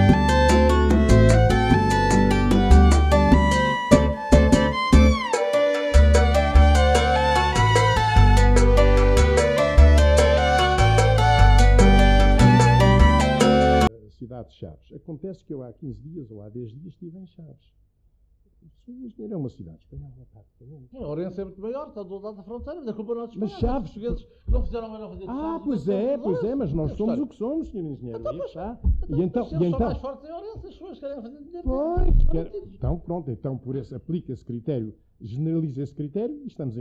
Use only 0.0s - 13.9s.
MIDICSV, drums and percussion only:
0, 0, Header, 1, 2, 480
1, 0, Start_track
1, 0, Key_signature, 1, "major"
1, 0, Tempo, 403497
1, 579, Time_signature, 4, 2, 24, 8
1, 16503, End_track
2, 0, Start_track
2, 0, Title_t, "Drums"
2, 107, Note_on_c, 9, 60, 32
2, 107, Note_on_c, 9, 61, 79
2, 110, Note_on_c, 9, 70, 27
2, 226, Note_off_c, 9, 60, 0
2, 226, Note_off_c, 9, 61, 0
2, 229, Note_off_c, 9, 70, 0
2, 340, Note_on_c, 9, 70, 76
2, 352, Note_on_c, 9, 60, 35
2, 459, Note_off_c, 9, 70, 0
2, 471, Note_off_c, 9, 60, 0
2, 579, Note_on_c, 9, 70, 89
2, 590, Note_on_c, 9, 60, 67
2, 698, Note_off_c, 9, 70, 0
2, 709, Note_off_c, 9, 60, 0
2, 825, Note_on_c, 9, 70, 31
2, 834, Note_on_c, 9, 60, 35
2, 944, Note_off_c, 9, 70, 0
2, 953, Note_off_c, 9, 60, 0
2, 1062, Note_on_c, 9, 70, 31
2, 1077, Note_on_c, 9, 60, 66
2, 1181, Note_off_c, 9, 70, 0
2, 1196, Note_off_c, 9, 60, 0
2, 1294, Note_on_c, 9, 70, 74
2, 1316, Note_on_c, 9, 60, 38
2, 1413, Note_off_c, 9, 70, 0
2, 1435, Note_off_c, 9, 60, 0
2, 1534, Note_on_c, 9, 70, 92
2, 1551, Note_on_c, 9, 60, 69
2, 1653, Note_off_c, 9, 70, 0
2, 1670, Note_off_c, 9, 60, 0
2, 1776, Note_on_c, 9, 70, 25
2, 1895, Note_off_c, 9, 70, 0
2, 2017, Note_on_c, 9, 70, 30
2, 2033, Note_on_c, 9, 60, 33
2, 2033, Note_on_c, 9, 61, 75
2, 2136, Note_off_c, 9, 70, 0
2, 2152, Note_off_c, 9, 60, 0
2, 2152, Note_off_c, 9, 61, 0
2, 2260, Note_on_c, 9, 70, 76
2, 2269, Note_on_c, 9, 60, 37
2, 2379, Note_off_c, 9, 70, 0
2, 2388, Note_off_c, 9, 60, 0
2, 2503, Note_on_c, 9, 70, 100
2, 2505, Note_on_c, 9, 60, 60
2, 2622, Note_off_c, 9, 70, 0
2, 2624, Note_off_c, 9, 60, 0
2, 2748, Note_on_c, 9, 70, 28
2, 2750, Note_on_c, 9, 60, 37
2, 2867, Note_off_c, 9, 70, 0
2, 2869, Note_off_c, 9, 60, 0
2, 2987, Note_on_c, 9, 60, 61
2, 2991, Note_on_c, 9, 70, 32
2, 3106, Note_off_c, 9, 60, 0
2, 3110, Note_off_c, 9, 70, 0
2, 3230, Note_on_c, 9, 60, 38
2, 3230, Note_on_c, 9, 70, 69
2, 3349, Note_off_c, 9, 60, 0
2, 3349, Note_off_c, 9, 70, 0
2, 3464, Note_on_c, 9, 70, 92
2, 3469, Note_on_c, 9, 60, 69
2, 3583, Note_off_c, 9, 70, 0
2, 3588, Note_off_c, 9, 60, 0
2, 3703, Note_on_c, 9, 70, 27
2, 3822, Note_off_c, 9, 70, 0
2, 3942, Note_on_c, 9, 70, 29
2, 3947, Note_on_c, 9, 60, 33
2, 3947, Note_on_c, 9, 61, 77
2, 4061, Note_off_c, 9, 70, 0
2, 4066, Note_off_c, 9, 60, 0
2, 4066, Note_off_c, 9, 61, 0
2, 4181, Note_on_c, 9, 70, 79
2, 4189, Note_on_c, 9, 60, 37
2, 4300, Note_off_c, 9, 70, 0
2, 4308, Note_off_c, 9, 60, 0
2, 4659, Note_on_c, 9, 70, 110
2, 4671, Note_on_c, 9, 61, 100
2, 4778, Note_off_c, 9, 70, 0
2, 4790, Note_off_c, 9, 61, 0
2, 5138, Note_on_c, 9, 70, 107
2, 5143, Note_on_c, 9, 61, 111
2, 5257, Note_off_c, 9, 70, 0
2, 5262, Note_off_c, 9, 61, 0
2, 5381, Note_on_c, 9, 61, 99
2, 5384, Note_on_c, 9, 70, 112
2, 5500, Note_off_c, 9, 61, 0
2, 5503, Note_off_c, 9, 70, 0
2, 5859, Note_on_c, 9, 61, 103
2, 5861, Note_on_c, 9, 70, 90
2, 5978, Note_off_c, 9, 61, 0
2, 5980, Note_off_c, 9, 70, 0
2, 6343, Note_on_c, 9, 70, 96
2, 6346, Note_on_c, 9, 56, 98
2, 6462, Note_off_c, 9, 70, 0
2, 6465, Note_off_c, 9, 56, 0
2, 6587, Note_on_c, 9, 70, 31
2, 6706, Note_off_c, 9, 70, 0
2, 6824, Note_on_c, 9, 70, 32
2, 6835, Note_on_c, 9, 56, 68
2, 6943, Note_off_c, 9, 70, 0
2, 6954, Note_off_c, 9, 56, 0
2, 7064, Note_on_c, 9, 56, 81
2, 7064, Note_on_c, 9, 70, 82
2, 7183, Note_off_c, 9, 56, 0
2, 7183, Note_off_c, 9, 70, 0
2, 7304, Note_on_c, 9, 70, 95
2, 7314, Note_on_c, 9, 56, 109
2, 7423, Note_off_c, 9, 70, 0
2, 7433, Note_off_c, 9, 56, 0
2, 7554, Note_on_c, 9, 70, 28
2, 7673, Note_off_c, 9, 70, 0
2, 7790, Note_on_c, 9, 70, 29
2, 7797, Note_on_c, 9, 56, 64
2, 7909, Note_off_c, 9, 70, 0
2, 7916, Note_off_c, 9, 56, 0
2, 8030, Note_on_c, 9, 70, 78
2, 8149, Note_off_c, 9, 70, 0
2, 8268, Note_on_c, 9, 70, 105
2, 8269, Note_on_c, 9, 56, 92
2, 8387, Note_off_c, 9, 70, 0
2, 8388, Note_off_c, 9, 56, 0
2, 8511, Note_on_c, 9, 70, 31
2, 8630, Note_off_c, 9, 70, 0
2, 8746, Note_on_c, 9, 70, 32
2, 8749, Note_on_c, 9, 56, 70
2, 8865, Note_off_c, 9, 70, 0
2, 8868, Note_off_c, 9, 56, 0
2, 8986, Note_on_c, 9, 70, 78
2, 8989, Note_on_c, 9, 56, 80
2, 9105, Note_off_c, 9, 70, 0
2, 9108, Note_off_c, 9, 56, 0
2, 9226, Note_on_c, 9, 56, 101
2, 9226, Note_on_c, 9, 70, 86
2, 9345, Note_off_c, 9, 56, 0
2, 9345, Note_off_c, 9, 70, 0
2, 9467, Note_on_c, 9, 70, 25
2, 9586, Note_off_c, 9, 70, 0
2, 9712, Note_on_c, 9, 70, 31
2, 9714, Note_on_c, 9, 56, 67
2, 9831, Note_off_c, 9, 70, 0
2, 9833, Note_off_c, 9, 56, 0
2, 9957, Note_on_c, 9, 70, 81
2, 10076, Note_off_c, 9, 70, 0
2, 10187, Note_on_c, 9, 56, 92
2, 10194, Note_on_c, 9, 70, 101
2, 10306, Note_off_c, 9, 56, 0
2, 10313, Note_off_c, 9, 70, 0
2, 10435, Note_on_c, 9, 70, 32
2, 10554, Note_off_c, 9, 70, 0
2, 10674, Note_on_c, 9, 56, 68
2, 10678, Note_on_c, 9, 70, 34
2, 10793, Note_off_c, 9, 56, 0
2, 10797, Note_off_c, 9, 70, 0
2, 10908, Note_on_c, 9, 56, 79
2, 10915, Note_on_c, 9, 70, 82
2, 11027, Note_off_c, 9, 56, 0
2, 11034, Note_off_c, 9, 70, 0
2, 11150, Note_on_c, 9, 70, 98
2, 11151, Note_on_c, 9, 56, 103
2, 11269, Note_off_c, 9, 70, 0
2, 11270, Note_off_c, 9, 56, 0
2, 11389, Note_on_c, 9, 70, 26
2, 11508, Note_off_c, 9, 70, 0
2, 11631, Note_on_c, 9, 70, 28
2, 11634, Note_on_c, 9, 56, 68
2, 11750, Note_off_c, 9, 70, 0
2, 11753, Note_off_c, 9, 56, 0
2, 11867, Note_on_c, 9, 70, 81
2, 11986, Note_off_c, 9, 70, 0
2, 12100, Note_on_c, 9, 70, 107
2, 12115, Note_on_c, 9, 56, 101
2, 12219, Note_off_c, 9, 70, 0
2, 12234, Note_off_c, 9, 56, 0
2, 12339, Note_on_c, 9, 70, 31
2, 12458, Note_off_c, 9, 70, 0
2, 12580, Note_on_c, 9, 70, 33
2, 12596, Note_on_c, 9, 56, 74
2, 12699, Note_off_c, 9, 70, 0
2, 12715, Note_off_c, 9, 56, 0
2, 12826, Note_on_c, 9, 70, 80
2, 12827, Note_on_c, 9, 56, 76
2, 12945, Note_off_c, 9, 70, 0
2, 12946, Note_off_c, 9, 56, 0
2, 13063, Note_on_c, 9, 56, 102
2, 13063, Note_on_c, 9, 70, 90
2, 13182, Note_off_c, 9, 56, 0
2, 13182, Note_off_c, 9, 70, 0
2, 13312, Note_on_c, 9, 70, 30
2, 13431, Note_off_c, 9, 70, 0
2, 13545, Note_on_c, 9, 70, 30
2, 13547, Note_on_c, 9, 56, 64
2, 13664, Note_off_c, 9, 70, 0
2, 13666, Note_off_c, 9, 56, 0
2, 13782, Note_on_c, 9, 70, 80
2, 13900, Note_off_c, 9, 70, 0
2, 14022, Note_on_c, 9, 56, 101
2, 14024, Note_on_c, 9, 70, 97
2, 14141, Note_off_c, 9, 56, 0
2, 14143, Note_off_c, 9, 70, 0
2, 14266, Note_on_c, 9, 70, 30
2, 14385, Note_off_c, 9, 70, 0
2, 14508, Note_on_c, 9, 70, 33
2, 14510, Note_on_c, 9, 56, 71
2, 14627, Note_off_c, 9, 70, 0
2, 14629, Note_off_c, 9, 56, 0
2, 14742, Note_on_c, 9, 56, 81
2, 14753, Note_on_c, 9, 70, 71
2, 14861, Note_off_c, 9, 56, 0
2, 14872, Note_off_c, 9, 70, 0
2, 14984, Note_on_c, 9, 56, 101
2, 14994, Note_on_c, 9, 70, 98
2, 15103, Note_off_c, 9, 56, 0
2, 15113, Note_off_c, 9, 70, 0
2, 15234, Note_on_c, 9, 70, 28
2, 15353, Note_off_c, 9, 70, 0
2, 15459, Note_on_c, 9, 56, 64
2, 15468, Note_on_c, 9, 70, 28
2, 15578, Note_off_c, 9, 56, 0
2, 15587, Note_off_c, 9, 70, 0
2, 15701, Note_on_c, 9, 70, 81
2, 15820, Note_off_c, 9, 70, 0
2, 15942, Note_on_c, 9, 70, 109
2, 15949, Note_on_c, 9, 56, 99
2, 16061, Note_off_c, 9, 70, 0
2, 16068, Note_off_c, 9, 56, 0
2, 16187, Note_on_c, 9, 70, 31
2, 16306, Note_off_c, 9, 70, 0
2, 16420, Note_on_c, 9, 70, 34
2, 16432, Note_on_c, 9, 56, 69
2, 16503, Note_off_c, 9, 56, 0
2, 16503, Note_off_c, 9, 70, 0
2, 16503, End_track
0, 0, End_of_file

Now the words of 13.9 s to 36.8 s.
a cidade de Chaves. Acontece que eu há 15 dias ou há 10 dias estive em Chaves. O Sr. Engenheiro é uma cidade espanhola, praticamente. Ourense é muito maior, está do outro lado da fronteira, mas a culpa não é dos Mas Chaves- os portugueses não fizeram a melhor fazer Ah, Chaves, pois não é, pois é, mas nós É somos o que somos, Sr. Engenheiro. Então, mas- está. Então, E então, e então, mais fortes em Ourense, as pessoas querem fazer dinheiro. pois, então, pronto, então por esse, aplica esse critério, generaliza esse critério e estamos a